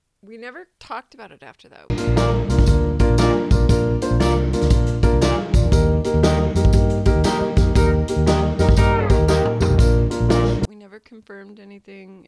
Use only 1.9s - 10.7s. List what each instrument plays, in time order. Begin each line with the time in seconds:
1.97 upright piano A#3 D4 F4 A#4, closed hi-hat, tambourine
2.07 fingered electric bass A#1
2.16 upright piano A#3 D4 F4 A#4, clean electric guitar F4 A#4 D5, snare, closed hi-hat, tambourine
2.48 fingered electric bass C2, upright piano A#3 D4 F4 A#4, closed hi-hat, tambourine
2.59 kick, snare, closed hi-hat
2.66 fingered electric bass D2, upright piano A#3 D4 F4 A#4, kick, closed hi-hat, tambourine
2.99 upright piano A#3 D4 F4 A#4, kick, closed hi-hat, tambourine
3.09 fingered electric bass A#1
3.18 upright piano A#3 D4 F4 A#4, clean electric guitar F4 A#4 D5, snare, closed hi-hat, tambourine
3.51 fingered electric bass C2, upright piano A#3 D4 F4 A#4, kick, closed hi-hat, tambourine
3.60 fingered electric bass B1
3.69 fingered electric bass A#1, upright piano A#3 D4 F4 A#4, kick, closed hi-hat, tambourine
4.02 upright piano A#3 D4 F4 C5, closed hi-hat, tambourine
4.11 fingered electric bass A#1
4.20 fingered electric bass C2, upright piano A#3 D4 F4 A#4, clean electric guitar F4 A#4 D5, snare, closed hi-hat, tambourine
4.53 upright piano A#3 D4 F4 A#4, closed hi-hat, tambourine
4.61 fingered electric bass D2, snare, closed hi-hat
4.70 fingered electric bass A#1, upright piano A#3 D4 F4 A#4, kick, closed hi-hat, tambourine
4.87 closed hi-hat
5.03 upright piano A#3 D4 F4 A#4, kick, closed hi-hat, tambourine
5.13 fingered electric bass C2
5.21 clean electric guitar F4 A#4 D5, snare, closed hi-hat, tambourine
5.38 upright piano G#4 F5
5.53 fingered electric bass A#1, upright piano F4 D5, kick, closed hi-hat, tambourine
5.62 fingered electric bass E2, upright piano D4 A#4
5.72 fingered electric bass D#2, upright piano A#3 D#4 G4 A#4, kick, closed hi-hat, tambourine
6.04 upright piano A#3 D#4 G4 A#4, closed hi-hat, tambourine
6.14 fingered electric bass D#2
6.23 upright piano A#3 D#4 G4 A#4, clean electric guitar G4 A#4 D#5, snare, closed hi-hat, tambourine
6.55 fingered electric bass F2, upright piano A#3 D#4 G4 A#4, closed hi-hat, tambourine
6.65 kick
6.73 fingered electric bass G2, upright piano A#3 D#4 G4 A#4, kick, closed hi-hat, tambourine
6.90 closed hi-hat
7.05 upright piano A#3 D#4 G4 A#4, kick, closed hi-hat, tambourine
7.15 fingered electric bass D#2
7.24 upright piano A#3 D#4 G4 A#4, clean electric guitar G4 A#4 D#5, snare, closed hi-hat, tambourine
7.40 muted fingered electric bass stroke
7.56 fingered electric bass F2, upright piano A#3 D#4 G4 A#4, kick, snare, closed hi-hat, tambourine
7.75 fingered electric bass D#2, horn section G3 D#4 A#4, upright piano A#3 D#4 G4 A#4, kick, closed hi-hat, tambourine
8.08 upright piano A#3 D#4 G4 A#4, closed hi-hat, tambourine
8.16 fingered electric bass D#2
8.26 upright piano A#3 D#4 G4 A#4, clean electric guitar G4 A#4 D#5, snare, closed hi-hat, tambourine
8.57 fingered electric bass F2, horn section G3 D#4 A#4, upright piano A#3 D#4 G4 A#4, snare, closed hi-hat, tambourine
8.69 kick, snare
8.76 fingered electric bass G2, horn section G3 D#4 A#4, upright piano A#3 D#4 G4 A#4, kick, closed hi-hat, tambourine
9.09 upright piano A#3 D#4 G4 A#4, kick, closed hi-hat, tambourine
9.19 fingered electric bass D#2
9.28 upright piano A#3 D#4 G4 A#4, clean electric guitar G4 A#4 D#5, snare, tambourine
9.45 mid tom
9.60 fingered electric bass F2, upright piano A#3 D#4 G4 A#4, floor tom, tambourine
9.69 fingered electric bass B1
9.78 fingered electric bass A#1, upright piano A#3 D4 F4 A#4, kick, closed hi-hat, tambourine
10.10 upright piano A#3 D4 F4 A#4, closed hi-hat, tambourine
10.20 fingered electric bass A#1
10.28 upright piano A#3 D4 F4 A#4, clean electric guitar F4 A#4 D5, snare, closed hi-hat, tambourine
10.61 fingered electric bass C2, upright piano A#3 D4 F4 A#4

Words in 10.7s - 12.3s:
We never confirmed anything.